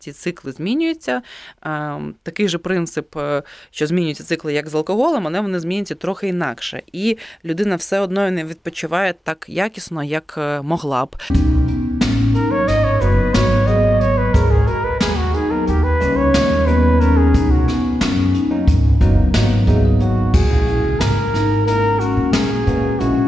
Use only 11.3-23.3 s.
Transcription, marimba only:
\new Staff \with { instrumentName = "Marimba" } { \time 9/8 \key gis \minor \tempo 4. = 60 dis'8 b8 cis'8 dis'4 fis'8 fis'8 gis'4 | gis'8 fis'4 dis'4 cis'4 b8 cis'8 | dis'8 b8 cis'8 dis'4 fis'8 fis'8 gis'4 | fis'8 e'4 dis'4 cis'4 b'8 cis'8 | }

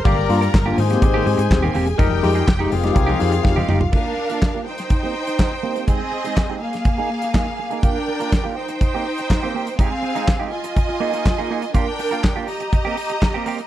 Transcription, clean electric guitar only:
\new Staff \with { instrumentName = "Clean electric guitar" } { \time 4/4 \key g \phrygian \tempo 4 = 123 <bes f' g'>16 r8 <bes f' bes'>16 r16 <bes f' g'>16 r8. <bes c' g'>16 r8. <bes c' g'>16 <bes c' g'>16 r16 | <aes ees' g'>16 r8 <aes ees' aes'>16 r16 <aes ees' g'>16 r8. <aes ees' g'>16 r8. <aes ees' g'>16 <aes ees' g'>16 r16 | <bes f' g'>8 r16 <bes f' bes'>16 r16 <bes f' g'>16 r8. <bes c' g'>16 r4 <bes c' g'>16 <bes c' g'>16 | <aes ees' g'>16 r8 <aes ees' aes'>16 r16 <aes ees' g'>16 r8. <bes ees' aes'>16 r8 <bes ees' aes'>16 r8 <bes ees' aes'>16 |
<bes f' g'>16 r8 <bes f' bes'>16 r16 <bes f' g'>16 r8. <bes c' g'>16 r8. <bes c' g'>16 <bes c' g'>16 r16 | <aes ees' g'>16 r8 <aes ees' aes'>16 r16 <aes ees' g'>16 r4 <bes ees' aes'>16 <bes ees' aes'>16 r16 <bes ees' aes'>16 <bes ees' aes'>16 r16 | <bes f' g'>16 r8 <bes f' bes'>16 r16 <bes f' g'>16 r8. <bes c' g'>16 r8. <bes c' g'>16 <bes c' g'>16 r16 | }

